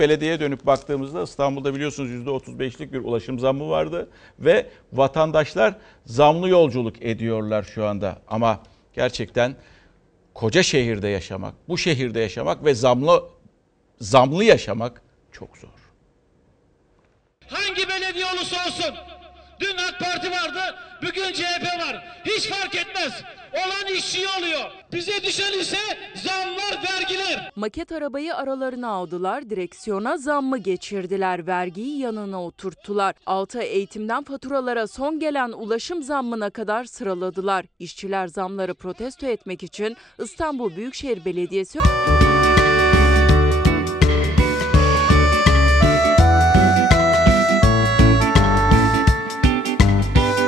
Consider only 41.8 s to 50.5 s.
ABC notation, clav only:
X:1
M:4/4
L:1/16
Q:"Swing 16ths" 1/4=83
K:D
V:1 name="Clav" clef=bass
z D, C,2 D,2 C,2 D,2 E, z D,2 z2 | D,2 D, z C,2 D, z E,2 F, z E,2 z2 | A,,2 A,, z G,,2 A,, z4 z G,,2 z2 |]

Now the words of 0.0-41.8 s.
Belediyeye dönüp baktığımızda İstanbul'da biliyorsunuz %35'lik bir ulaşım zammı vardı ve vatandaşlar zamlı yolculuk ediyorlar şu anda. Ama gerçekten koca şehirde yaşamak, bu şehirde yaşamak ve zamlı zamlı yaşamak çok zor. Hangi belediye olursa olsun. Dün AK Parti vardı, bugün CHP var. Hiç fark etmez. Olan işçi oluyor. Bize düşen ise zamlar, vergiler. Maket arabayı aralarına aldılar, direksiyona zammı geçirdiler, vergiyi yanına oturttular. 6 eğitimden faturalara son gelen ulaşım zammına kadar sıraladılar. İşçiler zamları protesto etmek için İstanbul Büyükşehir Belediyesi